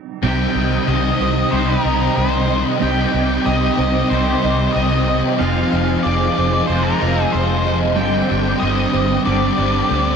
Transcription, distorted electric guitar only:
0.22 0.87 C3 loud
0.22 0.58 G3 loud
0.22 0.55 C4 loud
0.56 0.89 G3 medium
0.56 0.91 C4 medium
0.88 1.51 C3 medium
0.88 1.22 G3 medium
0.88 1.19 C4 medium
1.20 1.52 G3 medium
1.20 1.54 C4 medium
1.52 2.15 C3 medium
1.52 1.86 G3 medium
1.52 1.84 C4 loud
1.84 2.17 G3 medium
1.84 2.19 C4 medium
2.16 2.79 C3 medium
2.16 2.50 G3 medium
2.16 2.47 C4 medium
2.47 2.81 G3 medium
2.47 2.84 C4 medium
2.80 3.44 C3 loud
2.80 3.15 G3 loud
2.80 3.13 C4 loud
3.13 3.45 G3 medium
3.13 3.47 C4 medium
3.45 4.08 C3 medium
3.45 3.79 G3 medium
3.45 3.77 C4 medium
3.77 4.10 G3 medium
3.77 4.12 C4 medium
4.09 4.72 C3 loud
4.09 4.43 G3 loud
4.09 4.41 C4 loud
4.42 4.74 G3 medium
4.42 4.77 C4 medium
4.74 5.37 C3 medium
4.74 5.08 G3 medium
4.74 5.06 C4 medium
5.07 5.39 G3 medium
5.07 8.01 C4 medium
5.38 6.02 F2 loud
5.38 5.73 C3 loud
5.38 5.69 F3 loud
5.70 6.04 C3 medium
5.70 6.06 F3 medium
6.04 6.66 F2 medium
6.04 6.37 C3 medium
6.04 6.34 F3 medium
6.35 6.67 C3 medium
6.35 6.69 F3 medium
6.67 7.30 F2 loud
6.67 7.01 C3 loud
6.67 6.98 F3 loud
6.99 7.32 C3 medium
6.99 7.33 F3 medium
7.31 7.95 F2 medium
7.31 7.66 C3 medium
7.31 7.63 F3 medium
7.64 7.96 C3 medium
7.64 7.95 F3 medium
7.96 8.59 G2 loud
7.96 8.30 D3 loud
7.96 8.27 G3 loud
8.28 8.60 D3 medium
8.28 8.62 G3 medium
8.60 9.24 G2 medium
8.60 8.93 D3 medium
8.60 8.91 G3 medium
8.92 9.25 D3 medium
8.92 9.27 G3 medium
9.25 9.89 G2 medium
9.25 9.59 D3 medium
9.25 9.57 G3 loud
9.57 9.91 D3 medium
9.57 9.93 G3 medium
9.90 10.15 G2 medium
9.90 10.15 D3 medium
9.90 10.15 G3 medium

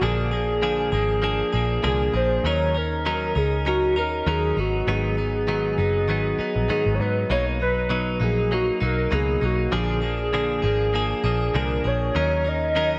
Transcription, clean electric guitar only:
0.01 0.32 A#2 medium
0.01 0.32 D3 medium
0.01 0.32 F3 medium
0.01 0.32 A#3 medium
0.01 0.31 D4 medium
0.01 0.30 G#4 medium
0.31 0.61 F3 soft
0.31 0.61 A#3 soft
0.31 0.62 D4 soft
0.31 0.62 G#4 medium
0.62 0.92 A#2 medium
0.62 0.92 D3 medium
0.62 0.93 F3 medium
0.62 0.93 A#3 medium
0.62 0.92 D4 medium
0.62 0.91 G#4 medium
0.92 1.21 F3 soft
0.92 1.21 A#3 soft
0.92 1.22 D4 soft
0.92 1.23 G#4 medium
1.22 1.53 F3 medium
1.22 1.53 A#3 medium
1.22 1.52 D4 medium
1.22 1.51 G#4 medium
1.53 1.82 F3 soft
1.53 1.83 A#3 medium
1.53 1.83 D4 medium
1.53 1.83 G#4 medium
1.83 2.13 A#2 medium
1.83 2.14 D3 medium
1.83 2.14 F3 medium
1.83 2.14 A#3 medium
1.83 2.13 D4 medium
1.83 2.12 G#4 medium
2.14 2.45 F3 soft
2.14 2.45 A#3 soft
2.14 2.44 D4 soft
2.14 2.44 G#4 medium
2.45 2.75 D#3 medium
2.45 2.75 F#3 medium
2.45 2.75 C#4 medium
2.45 2.74 D#4 medium
2.45 2.73 A#4 medium
2.74 3.05 C#4 soft
2.74 3.05 D#4 soft
2.74 3.05 A#4 medium
3.05 3.35 D#3 medium
3.05 3.36 F#3 medium
3.05 3.36 C#4 medium
3.05 3.35 D#4 medium
3.05 3.34 A#4 medium
3.35 3.65 C#4 soft
3.35 3.66 D#4 soft
3.35 3.66 A#4 soft
3.65 3.96 F#3 medium
3.65 3.96 C#4 medium
3.65 3.96 D#4 medium
3.65 3.95 A#4 medium
3.96 4.26 C#4 soft
3.96 4.27 D#4 soft
3.96 4.26 A#4 medium
4.27 4.57 D#3 medium
4.27 4.57 F#3 medium
4.27 4.57 C#4 medium
4.27 4.56 D#4 medium
4.27 4.57 A#4 medium
4.57 4.87 F#3 soft
4.57 4.87 B3 soft
4.57 4.87 D#4 medium
4.87 5.17 G#2 medium
4.87 5.18 D#3 medium
4.87 5.18 F#3 medium
4.87 5.17 B3 medium
4.87 5.16 D#4 medium
5.17 5.47 F#3 soft
5.17 5.47 B3 soft
5.17 5.47 D#4 soft
5.47 5.78 G#2 medium
5.47 5.78 D#3 medium
5.47 5.78 F#3 medium
5.47 5.78 B3 medium
5.47 5.77 D#4 medium
5.78 6.08 F#3 soft
5.78 6.09 B3 soft
5.78 6.08 D#4 medium
6.08 6.38 D#3 medium
6.08 6.39 F#3 medium
6.08 6.39 B3 medium
6.08 6.37 D#4 medium
6.39 6.68 F#3 soft
6.39 6.69 B3 soft
6.39 6.69 D#4 medium
6.68 6.99 G#2 medium
6.68 7.00 D#3 medium
6.68 7.00 F#3 medium
6.68 7.00 B3 medium
6.68 6.99 D#4 medium
7.00 7.29 F#3 soft
7.00 7.30 B3 soft
7.00 7.30 D#4 soft
7.30 7.60 B2 medium
7.30 7.60 F#3 medium
7.30 7.61 A#3 medium
7.30 7.58 D#4 medium
7.60 7.89 F#3 soft
7.60 7.90 D#4 soft
7.89 8.20 B2 medium
7.89 8.21 F#3 medium
7.89 8.18 D#4 medium
8.20 8.50 F#3 soft
8.20 8.51 A#3 soft
8.20 8.51 D#4 medium
8.51 8.81 F#3 medium
8.51 8.80 A#3 medium
8.51 8.79 D#4 medium
8.80 9.10 F#3 soft
8.80 9.11 A#3 soft
8.80 9.11 D#4 soft
9.11 9.42 B2 medium
9.11 9.42 F#3 medium
9.11 9.42 A#3 medium
9.11 9.40 D#4 medium
9.41 9.72 F#3 soft
9.41 9.71 A#3 soft
9.41 9.72 D#4 soft
9.71 10.02 A#2 medium
9.71 10.03 D3 medium
9.71 10.03 F3 medium
9.71 10.02 A#3 medium
9.71 10.01 D4 medium
9.71 10.01 G#4 medium
10.02 10.32 F3 soft
10.02 10.33 A#3 soft
10.02 10.33 D4 soft
10.02 10.33 G#4 soft
10.33 10.63 A#2 medium
10.33 10.64 D3 medium
10.33 10.63 F3 medium
10.33 10.62 A#3 medium
10.33 10.62 D4 medium
10.33 10.61 G#4 medium
10.62 10.92 F3 soft
10.62 10.93 A#3 medium
10.62 10.94 D4 medium
10.62 10.93 G#4 medium
10.93 11.24 F3 medium
10.93 11.24 A#3 medium
10.93 11.23 D4 medium
10.93 11.23 G#4 medium
11.24 11.53 F3 medium
11.24 11.54 A#3 soft
11.24 11.54 D4 medium
11.24 11.54 G#4 medium
11.54 11.85 A#2 medium
11.54 11.85 D3 medium
11.54 11.85 F3 medium
11.54 11.84 A#3 medium
11.54 11.84 D4 medium
11.54 11.83 G#4 medium
11.84 12.15 F3 soft
11.84 12.15 A#3 soft
11.84 12.15 D4 soft
11.84 12.15 G#4 medium
12.15 12.45 D#3 medium
12.15 12.46 F#3 medium
12.15 12.46 C#4 medium
12.15 12.45 D#4 medium
12.15 12.43 A#4 medium
12.44 12.75 C#4 soft
12.44 12.75 D#4 soft
12.44 12.75 A#4 soft
12.75 12.98 D#3 medium
12.75 12.98 F#3 medium
12.75 12.98 C#4 medium
12.75 12.98 D#4 medium
12.75 12.98 A#4 medium

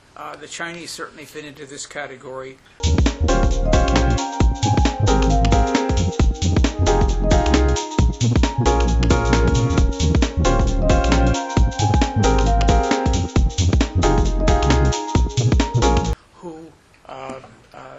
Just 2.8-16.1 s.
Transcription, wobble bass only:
2.84 2.96 D#2 medium
3.21 3.27 D#2 medium
3.28 3.83 D#1 loud
3.88 4.16 A#1 medium
4.40 4.52 G#1 loud
4.63 4.75 G#2 medium
5.00 5.06 G#2 loud
5.08 5.62 G#1 loud
5.97 6.09 F2 medium
6.20 6.31 F1 loud
6.42 6.54 F2 medium
6.79 6.85 F2 loud
6.87 7.42 F1 loud
7.46 7.74 C2 medium
7.99 8.10 A#1 loud
8.21 8.33 A#2 medium
8.58 8.64 A#2 medium
8.66 9.49 A#1 loud
9.48 9.54 D#2 medium
9.55 9.67 A#2 medium
9.70 9.76 D#2 medium
9.78 9.90 D#1 loud
10.00 10.12 D#2 medium
10.37 10.43 D#2 loud
10.45 11.00 D#1 loud
11.04 11.32 A#1 medium
11.57 11.69 G#1 loud
11.79 11.91 G#2 medium
12.16 12.22 G#2 loud
12.24 12.79 G#1 loud
13.14 13.25 F2 medium
13.36 13.48 F1 loud
13.58 13.70 F2 medium
13.95 14.02 F2 loud
14.03 14.58 F1 loud
14.62 14.90 C2 medium
15.15 15.27 A#1 loud
15.37 15.49 A#2 medium
15.74 15.81 A#2 loud
15.82 16.13 A#1 loud

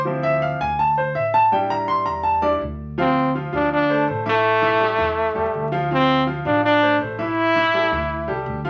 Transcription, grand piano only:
0.05 0.57 F3 medium
0.05 0.58 C4 medium
0.05 0.58 E4 medium
0.23 0.41 E5 loud
0.42 0.60 F5 medium
0.61 0.78 G#5 loud
0.79 0.97 A5 loud
0.98 1.15 C5 medium
1.15 1.33 E5 medium
1.34 1.52 A5 loud
1.52 2.40 G3 medium
1.52 2.41 D4 soft
1.52 2.41 E4 medium
1.52 1.70 G5 medium
1.70 1.88 A#5 loud
1.88 2.06 C6 loud
2.06 2.24 A#5 medium
2.23 2.42 A5 medium
2.42 2.59 G3 soft
2.42 2.59 D4 soft
2.42 2.59 E4 medium
2.42 2.53 D5 loud
2.98 3.28 F3 medium
2.98 3.28 F4 medium
2.98 3.28 F5 medium
3.35 3.50 F3 medium
3.35 3.50 F4 medium
3.35 3.50 F5 medium
3.53 3.83 F3 medium
3.53 3.83 F4 medium
3.53 3.83 F5 medium
3.89 4.04 A3 medium
3.89 4.04 A4 medium
3.89 4.05 C5 medium
4.08 4.23 A3 medium
4.08 4.23 A4 medium
4.08 4.23 C5 medium
4.26 4.56 E3 medium
4.26 4.56 E4 loud
4.26 4.56 E5 medium
4.62 4.77 E3 loud
4.62 4.77 E4 medium
4.62 4.78 E5 loud
4.80 4.95 G3 medium
4.80 4.96 G4 medium
4.80 4.96 A4 medium
4.98 5.28 E3 medium
4.98 5.29 E4 medium
4.98 5.29 E5 medium
5.34 5.65 G3 medium
5.34 5.65 G4 medium
5.34 5.65 A4 medium
5.72 5.87 F3 loud
5.72 5.87 F4 loud
5.72 5.87 F5 loud
5.91 6.21 F3 medium
5.91 6.20 F4 medium
5.91 6.21 F5 medium
6.26 6.42 F3 medium
6.26 6.42 F4 medium
6.26 6.42 F5 medium
6.45 6.75 F3 medium
6.45 6.75 F4 medium
6.45 6.76 F5 medium
6.82 6.97 A3 medium
6.82 6.97 A4 medium
6.82 6.97 C5 medium
7.00 7.15 A3 medium
7.00 7.15 A4 medium
7.00 7.16 C5 medium
7.19 7.48 E3 medium
7.19 7.48 E4 medium
7.19 7.49 E5 medium
7.56 7.70 E3 loud
7.56 7.70 E4 loud
7.56 7.71 E5 medium
7.74 7.88 G3 medium
7.74 7.89 G4 medium
7.74 7.89 A4 medium
7.92 8.22 E3 medium
7.92 8.22 E4 medium
7.92 8.22 E5 medium
8.28 8.58 G3 medium
8.28 8.58 G4 medium
8.28 8.58 A4 medium
8.64 8.70 F3 loud
8.64 8.70 F4 medium
8.64 8.70 F5 loud

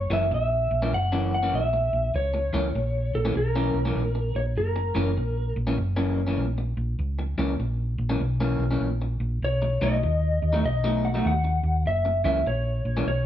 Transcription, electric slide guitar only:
0.00 0.13 C#5 medium
0.13 0.33 E5 medium
0.34 0.94 E5 medium
0.94 1.33 F#5 loud
1.34 1.53 F#5 medium
1.55 2.11 E5 medium
2.16 3.11 C#5 medium
3.15 3.35 A4 medium
3.37 4.39 A#4 medium
4.36 4.42 C#5 medium
4.58 5.53 A#4 medium
9.44 9.83 C#5 medium
9.83 10.64 D#5 medium
10.66 11.05 D#5 medium
11.05 11.26 F#5 medium
11.27 11.87 F#5 medium
11.87 12.24 E5 medium
12.25 12.45 E5 medium
12.47 13.06 C#5 medium
13.08 13.26 C#5 medium

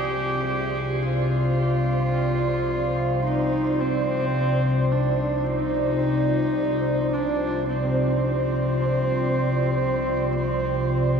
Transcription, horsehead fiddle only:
0.00 1.04 G4 loud
1.02 3.25 F4 loud
3.25 3.82 D#4 loud
3.80 4.93 C4 loud
4.91 5.48 D4 medium
5.47 7.15 D#4 loud
7.13 7.68 D4 medium
7.69 11.19 C4 medium

